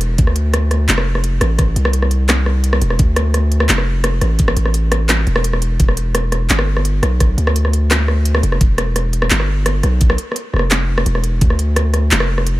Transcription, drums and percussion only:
0.01 closed hi-hat
0.18 kick, closed hi-hat
0.27 cross-stick
0.36 closed hi-hat
0.54 cross-stick, closed hi-hat
0.71 cross-stick, closed hi-hat
0.89 clap, closed hi-hat
0.98 cross-stick
1.15 cross-stick
1.24 closed hi-hat
1.41 cross-stick, closed hi-hat
1.59 kick, cross-stick, closed hi-hat
1.76 closed hi-hat
1.85 cross-stick
1.93 closed hi-hat
2.02 cross-stick
2.11 closed hi-hat
2.29 cross-stick, clap, closed hi-hat
2.46 cross-stick
2.64 closed hi-hat
2.73 cross-stick
2.81 closed hi-hat
2.90 cross-stick
2.99 kick, closed hi-hat
3.16 cross-stick, closed hi-hat
3.34 cross-stick, closed hi-hat
3.52 closed hi-hat
3.60 cross-stick
3.69 clap, closed hi-hat
3.78 cross-stick
4.04 cross-stick, closed hi-hat
4.21 cross-stick, closed hi-hat
4.39 kick, closed hi-hat
4.48 cross-stick
4.57 closed hi-hat
4.66 cross-stick
4.74 closed hi-hat
4.92 cross-stick, closed hi-hat
5.09 cross-stick, clap, closed hi-hat
5.27 closed hi-hat
5.36 cross-stick
5.44 closed hi-hat
5.53 cross-stick
5.62 closed hi-hat
5.80 kick, closed hi-hat
5.89 cross-stick
5.97 closed hi-hat
6.15 cross-stick, closed hi-hat
6.32 cross-stick, closed hi-hat
6.50 clap, closed hi-hat
6.59 cross-stick
6.77 cross-stick
6.85 closed hi-hat
7.03 cross-stick, closed hi-hat
7.20 kick, cross-stick, closed hi-hat
7.38 closed hi-hat
7.47 cross-stick
7.56 closed hi-hat
7.65 cross-stick
7.73 closed hi-hat
7.91 cross-stick, clap, closed hi-hat
8.08 cross-stick
8.25 closed hi-hat
8.35 cross-stick
8.43 closed hi-hat
8.52 cross-stick
8.61 kick, closed hi-hat
8.78 cross-stick, closed hi-hat
8.96 cross-stick, closed hi-hat
9.13 closed hi-hat
9.22 cross-stick
9.30 clap, closed hi-hat
9.40 cross-stick
9.66 cross-stick, closed hi-hat
9.83 cross-stick, closed hi-hat
10.01 kick, closed hi-hat
10.10 cross-stick
10.18 closed hi-hat
10.32 cross-stick
10.36 closed hi-hat
10.54 cross-stick
10.56 cross-stick
10.59 cross-stick
10.71 cross-stick, clap, closed hi-hat
10.98 cross-stick
11.06 closed hi-hat
11.15 cross-stick
11.24 closed hi-hat
11.41 kick, closed hi-hat
11.50 cross-stick
11.59 closed hi-hat
11.76 cross-stick, closed hi-hat
11.94 cross-stick, closed hi-hat
12.11 clap, closed hi-hat
12.20 cross-stick
12.38 cross-stick
12.47 closed hi-hat

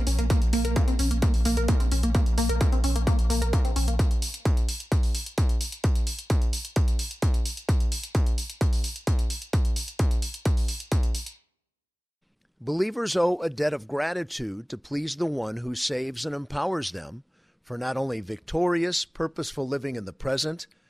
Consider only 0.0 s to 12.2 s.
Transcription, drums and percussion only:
0.07 open hi-hat
0.19 closed hi-hat
0.30 kick, closed hi-hat
0.42 closed hi-hat
0.53 open hi-hat
0.65 closed hi-hat
0.76 kick, closed hi-hat
0.88 closed hi-hat
0.99 open hi-hat
1.11 closed hi-hat
1.22 kick, closed hi-hat
1.34 open hi-hat
1.45 open hi-hat
1.57 closed hi-hat
1.68 kick, closed hi-hat
1.80 closed hi-hat
1.92 open hi-hat
2.03 closed hi-hat
2.15 kick, closed hi-hat
2.26 closed hi-hat
2.38 open hi-hat
2.49 closed hi-hat
2.61 kick, closed hi-hat
2.72 closed hi-hat
2.84 open hi-hat
2.96 closed hi-hat
3.07 kick, closed hi-hat
3.19 closed hi-hat
3.30 open hi-hat
3.42 closed hi-hat
3.53 kick, closed hi-hat
3.65 closed hi-hat
3.76 open hi-hat
3.88 closed hi-hat
3.99 kick, closed hi-hat
4.11 closed hi-hat
4.22 open hi-hat
4.34 closed hi-hat
4.45 kick, closed hi-hat
4.57 closed hi-hat
4.69 open hi-hat
4.80 closed hi-hat
4.92 kick, closed hi-hat
5.03 open hi-hat
5.15 open hi-hat
5.26 closed hi-hat
5.38 kick, closed hi-hat
5.49 closed hi-hat
5.61 open hi-hat
5.72 closed hi-hat
5.84 kick, closed hi-hat
5.95 closed hi-hat
6.07 open hi-hat
6.19 closed hi-hat
6.30 kick, closed hi-hat
6.42 closed hi-hat
6.53 open hi-hat
6.65 closed hi-hat
6.76 kick, closed hi-hat
6.88 closed hi-hat
6.99 open hi-hat
7.11 closed hi-hat
7.22 kick, closed hi-hat
7.34 closed hi-hat
7.46 open hi-hat
7.57 closed hi-hat
7.69 kick, closed hi-hat
7.80 closed hi-hat
7.92 open hi-hat
8.03 closed hi-hat
8.15 kick, closed hi-hat
8.26 closed hi-hat
8.38 open hi-hat
8.50 closed hi-hat
8.61 kick, closed hi-hat
8.73 open hi-hat
8.84 open hi-hat
8.96 closed hi-hat
9.07 kick, closed hi-hat
9.19 closed hi-hat
9.30 open hi-hat
9.42 closed hi-hat
9.53 kick, closed hi-hat
9.65 closed hi-hat
9.76 open hi-hat
9.88 closed hi-hat
9.99 kick, closed hi-hat
10.11 closed hi-hat
10.22 open hi-hat
10.34 closed hi-hat
10.45 kick, closed hi-hat
10.57 open hi-hat
10.68 open hi-hat
10.80 closed hi-hat
10.92 kick, closed hi-hat
11.03 closed hi-hat
11.15 open hi-hat
11.26 closed hi-hat

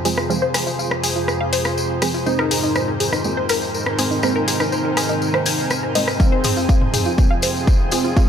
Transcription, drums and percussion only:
0.05 open hi-hat, tambourine
0.17 cross-stick, tambourine
0.30 tambourine
0.54 cross-stick, open hi-hat, tambourine
0.67 tambourine
0.79 tambourine
0.91 cross-stick
1.04 open hi-hat, tambourine
1.16 tambourine
1.28 cross-stick, tambourine
1.53 open hi-hat, tambourine
1.65 cross-stick, tambourine
1.78 tambourine
2.02 cross-stick, open hi-hat, tambourine
2.14 tambourine
2.26 tambourine
2.39 cross-stick
2.51 open hi-hat, tambourine
2.63 tambourine
2.75 cross-stick, tambourine
3.00 open hi-hat, tambourine
3.13 cross-stick, tambourine
3.24 tambourine
3.49 cross-stick, open hi-hat, tambourine
3.62 tambourine
3.74 tambourine
3.86 cross-stick
3.99 open hi-hat, tambourine
4.11 tambourine
4.23 cross-stick, tambourine
4.48 open hi-hat, tambourine
4.60 cross-stick, tambourine
4.72 tambourine
4.97 cross-stick, open hi-hat, tambourine
5.09 tambourine
5.22 tambourine
5.34 cross-stick
5.46 open hi-hat, tambourine
5.59 tambourine
5.70 cross-stick, tambourine
5.95 open hi-hat, tambourine
6.08 cross-stick, tambourine
6.20 kick, tambourine
6.44 mid tom, open hi-hat, tambourine
6.56 tambourine
6.69 kick, tambourine
6.81 mid tom
6.94 mid tom, open hi-hat, tambourine
7.05 tambourine
7.18 kick, tambourine
7.42 open hi-hat, tambourine
7.56 tambourine
7.67 kick, tambourine
7.91 open hi-hat, tambourine
8.05 tambourine
8.17 kick, tambourine

